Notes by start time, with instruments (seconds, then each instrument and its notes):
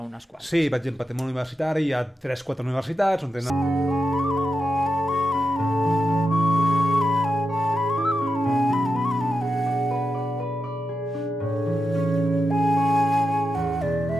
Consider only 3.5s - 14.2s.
Already playing: harp F#2 C#3 C#4 F#4 G#4 C#5, flute G#5
3.62 harp A4, flute F#5
3.88 harp C#5, flute G#5
4.03 flute A5
4.12 harp A4, flute B5
4.19 flute C#6
4.24 flute D6
4.31 flute B5
4.36 harp F#5, flute C#6
4.45 flute B5
4.53 flute A5
4.60 harp C#5, flute G#5
4.85 harp A4, flute A5
5.08 harp F#4, flute C#6
5.32 harp C#4, flute B5
5.56 harp A2, flute A5
5.84 harp E3
6.08 harp C#4
6.29 harp E4, flute C#6
6.56 harp G#4
6.80 harp C#5
7.01 harp G#4, flute B5
7.24 harp E5, flute G#5
7.49 harp C#5, flute A5
7.73 harp G#4, flute B5
7.90 flute C#6
7.97 harp E4, flute D6
8.05 flute E6
8.12 flute D6
8.19 harp C#4, flute C#6
8.27 flute B5
8.35 flute A5
8.44 harp B2, flute G#5
8.69 harp F#3
8.73 flute B5
8.86 flute A5
8.94 harp B3, flute B5
9.05 flute C#6
9.11 flute B5
9.18 harp D4, flute A5
9.32 flute G#5
9.41 harp G#4, flute F#5
9.66 harp D5
9.91 harp B4
10.14 harp D5
10.40 harp B4
10.64 harp D5
10.89 harp G#4
11.14 harp D4
11.40 harp A2, flute C#5
11.66 harp E3
11.95 harp C#4
12.23 harp E4
12.51 harp G#4, flute G#5
12.77 harp C#5
13.04 harp G#4
13.28 harp C#5
13.55 harp E2, flute F#5
13.82 harp B2, flute D5
14.09 harp G#3, flute E5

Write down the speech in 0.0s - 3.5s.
unes quantes. Sí, per exemple, tenim un universitari, hi ha 3-4 universitats on tenen...